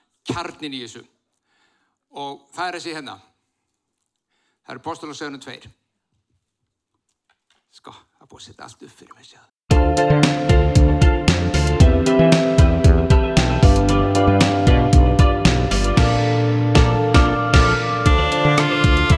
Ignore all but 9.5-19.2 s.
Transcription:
9.71 fretless electric bass D2, tine electric piano D3 D4 A4 C5 F5, clean electric guitar F4 A4 C5, kick, closed hi-hat
9.84 muted clean electric guitar stroke
9.97 tine electric piano D4 A4 C5 F5, clean electric guitar F4 A4 C5, closed hi-hat
10.10 fretless electric bass D3, clean electric guitar F4 A4 C5
10.23 snare, closed hi-hat
10.36 muted clean electric guitar stroke
10.49 fretless electric bass D2, clean electric guitar F4 A4 C5, kick, closed hi-hat
10.62 muted clean electric guitar stroke
10.75 fretless electric bass D2, kick, closed hi-hat
10.89 muted clean electric guitar stroke
11.01 clean electric guitar F4 A4 C5, kick, closed hi-hat
11.15 muted clean electric guitar stroke
11.28 fretless electric bass F2, muted clean electric guitar stroke, snare, closed hi-hat
11.41 muted clean electric guitar stroke
11.54 fretless electric bass D2, clean electric guitar F4 A4 C5, open hi-hat
11.67 clean electric guitar F4 A4 C5, closed hi-hat
11.80 fretless electric bass E2, tine electric piano E3 C4 G4 B4 E5, clean electric guitar G4 B4 E5, kick, closed hi-hat
11.93 muted clean electric guitar stroke
12.06 tine electric piano C4 G4 B4 E5, clean electric guitar G4 B4 E5, closed hi-hat
12.19 fretless electric bass E3, clean electric guitar G4 B4 E5
12.32 snare, closed hi-hat
12.46 muted clean electric guitar stroke
12.58 fretless electric bass E2, clean electric guitar G4 B4 E5, kick, closed hi-hat
12.72 muted clean electric guitar stroke
12.84 fretless electric bass E2, muted clean electric guitar stroke, kick, closed hi-hat
12.98 muted clean electric guitar stroke
13.10 clean electric guitar G4 B4 E5, tine electric piano A5, kick, closed hi-hat
13.24 clean electric guitar G4 B4 E5
13.36 fretless electric bass B1, tine electric piano G5, muted clean electric guitar stroke, snare, closed hi-hat
13.50 clean electric guitar G4 B4 E5
13.62 fretless electric bass G1, tine electric piano G2 D4 G4 B4 F5, clean electric guitar F4 B4 D5, kick, open hi-hat
13.76 muted clean electric guitar stroke, closed hi-hat
13.89 clean electric guitar F4 B4 D5, closed hi-hat
14.02 muted clean electric guitar stroke
14.14 tine electric piano D4 G4 B4 F5, clean electric guitar F4 B4 D5, closed hi-hat
14.27 fretless electric bass G2, clean electric guitar F4 B4 D5
14.41 snare, closed hi-hat
14.54 muted clean electric guitar stroke
14.67 fretless electric bass B2, clean electric guitar F4 B4 D5, kick, closed hi-hat
14.80 muted clean electric guitar stroke
14.93 fretless electric bass B1, kick, closed hi-hat
15.06 muted clean electric guitar stroke
15.19 clean electric guitar F4 B4 D5, kick, closed hi-hat
15.32 muted clean electric guitar stroke
15.45 fretless electric bass B1, muted clean electric guitar stroke, snare, closed hi-hat
15.58 muted clean electric guitar stroke
15.71 fretless electric bass G1, clean electric guitar F4 B4 D5, open hi-hat
15.84 clean electric guitar F4 B4 D5, closed hi-hat
15.97 fretless electric bass A#1, tine electric piano A#2 D4 A4 A#4 F5, clean electric guitar F4 A4 D5, kick, snare, crash
16.75 fretless electric bass A#1, tine electric piano D4 A4 A#4 F5, clean electric guitar F4 A4 D5, kick, snare
17.14 fretless electric bass A#1, clean electric guitar F4 A4 D5, tine electric piano D6 F6, kick, snare
17.53 fretless electric bass A#1, clean electric guitar F4 A4 D5, tine electric piano D6 F6, kick, snare, crash
18.06 fretless electric bass D2, tine electric piano D3 D4 A4 C5 F5, tenor saxophone D4, muted clean electric guitar stroke, kick, closed hi-hat
18.18 clean electric guitar F4 C5 D5
18.32 tine electric piano D4 A4 C5 F5, clean electric guitar F4 C5 D5, closed hi-hat
18.45 fretless electric bass D3, muted clean electric guitar stroke
18.58 tenor saxophone F4, muted clean electric guitar stroke, cross-stick, closed hi-hat
18.71 clean electric guitar F4 C5 D5
18.84 fretless electric bass D2, clean electric guitar F4 C5 D5, kick, closed hi-hat
18.97 muted clean electric guitar stroke, closed hi-hat
19.10 fretless electric bass D2, tenor saxophone E4, muted clean electric guitar stroke, kick, closed hi-hat

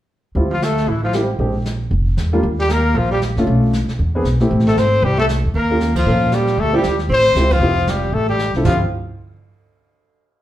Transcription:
0.35 upright bass D2, grand piano G3 C4 E4 F4, brush sweep
0.50 alto saxophone F3, trumpet F4
0.62 alto saxophone A3, trumpet A4, snare, hi-hat pedal
0.77 snare
0.87 upright bass A1, alto saxophone E3, trumpet E4, brush sweep
1.04 alto saxophone F3, trumpet F4
1.13 grand piano G3 C4 E4 G4, snare, hi-hat pedal
1.39 upright bass A#1, grand piano G#3 C4 D4 G4, brush sweep
1.66 snare, hi-hat pedal
1.91 upright bass F1, brush sweep
2.17 upright bass E2, snare, hi-hat pedal
2.33 grand piano G3 A#3 D4 F4
2.43 upright bass D#2, brush sweep
2.59 alto saxophone G3, trumpet G4
2.69 alto saxophone A#3, trumpet A#4, snare, hi-hat pedal
2.95 upright bass A#1, alto saxophone F3, trumpet F4, brush sweep
3.11 alto saxophone G3, trumpet G4
3.22 snare, hi-hat pedal
3.37 upright bass F#2, grand piano A3 C#4 D4 F4, snare
3.47 upright bass B1, brush sweep
3.73 snare, hi-hat pedal
3.88 muted upright bass stroke, snare
3.99 upright bass E2, brush sweep
4.15 grand piano B3 C4 D4 G#4
4.24 upright bass B1, snare, hi-hat pedal
4.40 grand piano A3 C4 E4 G4, snare
4.51 upright bass A1, brush sweep
4.60 snare
4.67 alto saxophone A3, trumpet A4, snare
4.76 upright bass G#1, alto saxophone C4, trumpet C5, snare, hi-hat pedal
5.02 upright bass C2, alto saxophone G3, trumpet G4, brush sweep
5.18 alto saxophone A3, trumpet A4
5.29 snare, hi-hat pedal
5.44 upright bass E2
5.54 upright bass D#2, alto saxophone A#3, trumpet A#4, brush sweep
5.71 grand piano A#3 C#4 F4 G4
5.81 snare, hi-hat pedal
5.95 alto saxophone F3, trumpet F4, kick, ride
6.06 upright bass A#2, grand piano A#3 C#4 F4 A4, brush sweep
6.32 alto saxophone G3, trumpet G4, snare, hi-hat pedal
6.47 snare
6.57 upright bass D2, alto saxophone A3, trumpet A4, brush sweep
6.73 alto saxophone G3, grand piano C4 E4 F4 G4
6.77 trumpet G4
6.83 upright bass D#2, snare, hi-hat pedal
6.99 snare
7.09 upright bass A1, alto saxophone C4, brush sweep
7.13 trumpet C5
7.35 upright bass C#2, grand piano C4 E4 F4 G4, snare, hi-hat pedal
7.51 alto saxophone F3, trumpet F4, kick, ride
7.60 upright bass F1, grand piano C4 E4 F4 G4, brush sweep
7.87 alto saxophone G3, trumpet G4, snare, hi-hat pedal
8.12 upright bass A1, alto saxophone A3, trumpet A4, brush sweep
8.29 alto saxophone G3, trumpet G4
8.39 snare, hi-hat pedal
8.54 upright bass C2, grand piano D3 C4 E4 F4 A4, snare
8.65 upright bass D2, alto saxophone F3, grand piano C4 E4 F4 G4, trumpet F4, kick, floor tom, crash

